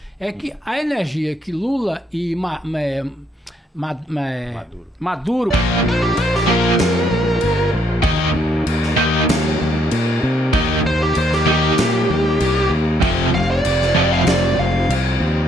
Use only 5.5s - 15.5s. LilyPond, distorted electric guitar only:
\new Staff \with { instrumentName = "Distorted electric guitar" } { \clef bass \time 4/4 \key ees \lydian \tempo 4 = 96 <bes, f bes>8 r4 <bes, f bes>8 r2 | <ees bes ees'>8 r4 <ees bes ees'>8 r2 | <ees bes ees'>8 r4 <ees bes ees'>8 r2 | <f, c f>8 r4 <f, c f>8 r2 | }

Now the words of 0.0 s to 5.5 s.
É que a energia que Lula e Ma, é, Maduro.